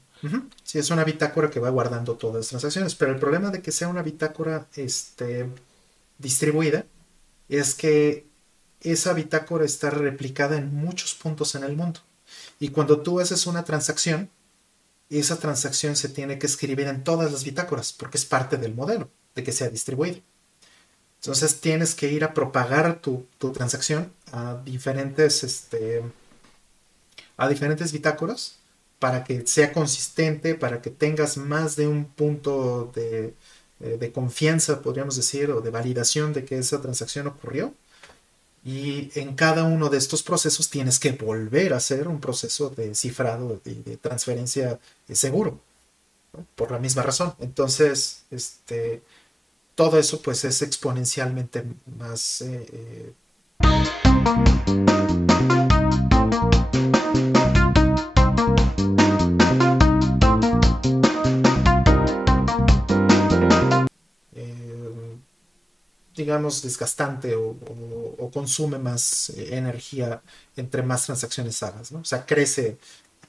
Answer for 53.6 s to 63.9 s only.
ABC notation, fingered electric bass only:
X:1
M:5/4
L:1/16
Q:1/4=146
K:Cdor
V:1 name="Fingered electric bass" clef=bass
C,,2 z2 C,,2 z C,,2 z G,,4 F,,3 C,3 | C,,4 A,,2 z B,,,2 z C,2 z2 C,3 C,,3 | C,,2 z2 C,,2 z C,,2 z G,,4 F,,3 C,3 | C,,4 A,,2 z B,,,2 z C,2 z2 C,3 C,,3 |
C,,2 z2 C,,2 z C,,2 z G,,4 F,,3 C,3 |]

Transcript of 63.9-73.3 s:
eh, digamos, desgastante o, consume más energía entre más transacciones hagas, ¿no? O sea, crece,